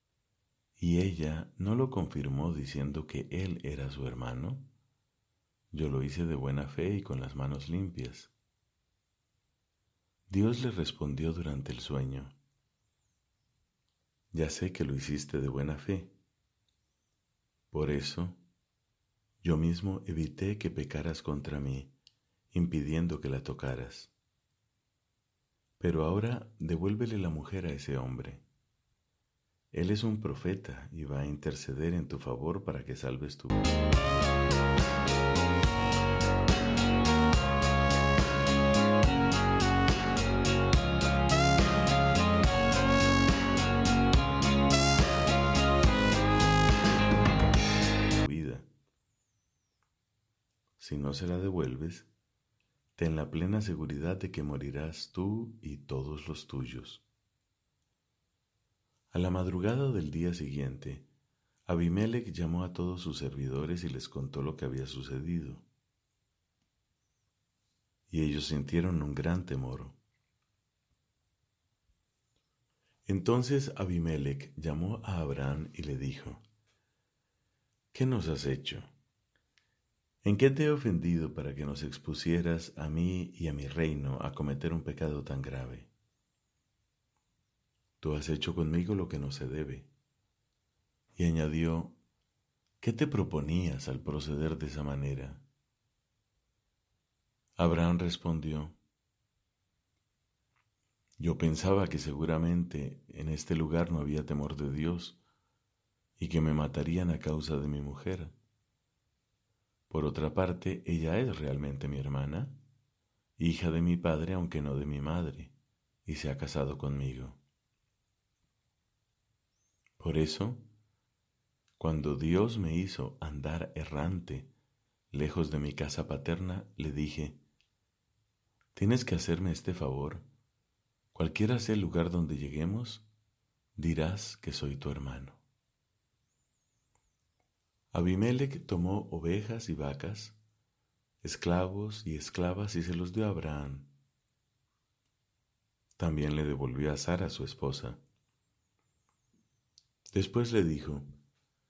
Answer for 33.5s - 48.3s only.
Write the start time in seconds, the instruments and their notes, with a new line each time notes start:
Already playing: clean electric guitar D#3 G#3 C4
33.64 picked electric bass D#2, clean electric guitar D#3 G#3 C4, closed hi-hat
33.92 picked electric bass C#2, clean electric guitar G#3 C#4 F4, trumpet D#5, kick, closed hi-hat
34.20 picked electric bass C#2, clean electric guitar G#3 C#4 F4, closed hi-hat
34.25 trumpet C#5
34.49 picked electric bass C#2, trumpet A#4, closed hi-hat
34.77 picked electric bass C#2, clean electric guitar G#3 C#4 F4, kick, snare, closed hi-hat
34.81 trumpet C#5
35.05 picked electric bass C#2, clean electric guitar G#3 C#4 F4, trumpet A#4, closed hi-hat
35.35 picked electric bass F2, clean electric guitar G#3 C#4 F4, trumpet A#4, closed hi-hat
35.63 picked electric bass F#1, clean electric guitar A#3 C#4 F#4, kick, closed hi-hat
35.91 picked electric bass F#1, clean electric guitar A#3 C#4 F#4, closed hi-hat
36.20 picked electric bass F#1, closed hi-hat
36.48 picked electric bass F#1, clean electric guitar A#3 C#4 F#4, kick, snare, closed hi-hat
36.77 picked electric bass F#1, clean electric guitar A#3 C#4 F#4, closed hi-hat
37.05 picked electric bass D#2, clean electric guitar A#3 C#4 F#4, trumpet A#4, closed hi-hat
37.33 picked electric bass C#2, clean electric guitar G#3 C#4 F4, trumpet C#5, kick, closed hi-hat
37.61 picked electric bass C#2, clean electric guitar G#3 C#4 F4, closed hi-hat
37.89 picked electric bass C#2, closed hi-hat
38.18 picked electric bass C#2, clean electric guitar G#3 C#4 F4, kick, snare, closed hi-hat
38.46 picked electric bass C#2, clean electric guitar G#3 C#4 F4, closed hi-hat
38.74 picked electric bass G#2, clean electric guitar G#3 C#4 F4, closed hi-hat
39.03 picked electric bass F#1, clean electric guitar A#3 C#4 F#4, trumpet A#4, kick, closed hi-hat
39.31 picked electric bass F#1, clean electric guitar A#3 C#4 F#4, trumpet G#4, closed hi-hat
39.60 picked electric bass F#1, trumpet F#4, closed hi-hat
39.88 picked electric bass F#1, clean electric guitar A#3 C#4 F#4, kick, snare, closed hi-hat
40.17 picked electric bass F#1, clean electric guitar A#3 C#4 F#4, closed hi-hat
40.45 picked electric bass F#1, clean electric guitar A#3 C#4 F#4, closed hi-hat
40.73 picked electric bass C#2, clean electric guitar F3 G#3 C#4 F4, kick, closed hi-hat
41.01 picked electric bass C#2, clean electric guitar F3 G#3 C#4 F4, closed hi-hat
41.29 picked electric bass C#2, trumpet F5, closed hi-hat
41.58 picked electric bass C#2, clean electric guitar F3 G#3 C#4 F4, trumpet D#5, kick, snare, closed hi-hat
41.87 picked electric bass C#2, clean electric guitar F3 G#3 C#4 F4, trumpet F5, closed hi-hat
42.15 picked electric bass F2, clean electric guitar F3 G#3 C#4 F4, trumpet D#5, closed hi-hat
42.43 picked electric bass F#1, clean electric guitar A#3 C#4 F#4, trumpet C#5, kick, closed hi-hat
42.72 picked electric bass F#1, clean electric guitar A#3 C#4 F#4, trumpet C#5, closed hi-hat
43.00 picked electric bass F#1, closed hi-hat
43.28 picked electric bass F#1, clean electric guitar A#3 C#4 F#4, kick, snare, closed hi-hat
43.57 picked electric bass F#1, clean electric guitar A#3 C#4 F#4, closed hi-hat
43.85 picked electric bass F#1, clean electric guitar A#3 C#4 F#4, closed hi-hat
44.13 picked electric bass C#2, clean electric guitar G#3 C#4 F4, kick, closed hi-hat
44.41 picked electric bass C#2, clean electric guitar G#3 C#4 F4, closed hi-hat
44.70 picked electric bass C#2, trumpet F5, closed hi-hat
44.98 picked electric bass C#2, clean electric guitar G#3 C#4 F4, trumpet D#5, kick, snare, closed hi-hat
45.26 picked electric bass C#2, clean electric guitar G#3 C#4 F4, trumpet F5, closed hi-hat
45.55 picked electric bass C#2, clean electric guitar G#3 C#4 F4, trumpet D#5, closed hi-hat
45.83 picked electric bass G#1, clean electric guitar D#3 G#3 C4, kick, closed hi-hat
45.87 trumpet B4
46.12 picked electric bass G#1, clean electric guitar D#3 G#3 C4, trumpet G#4, closed hi-hat
46.40 picked electric bass G#1, closed hi-hat
46.69 picked electric bass G#1, clean electric guitar D#3 G#3 C4, kick, snare
46.84 snare
46.97 picked electric bass G#1, clean electric guitar D#3 G#3 C4
47.11 mid tom
47.25 picked electric bass G#1, clean electric guitar D#3 G#3 C4, mid tom
47.40 floor tom
47.53 picked electric bass G#1, clean electric guitar D#3 G#3 C4, kick, crash
47.82 picked electric bass G#1, closed hi-hat
48.11 picked electric bass G#1, closed hi-hat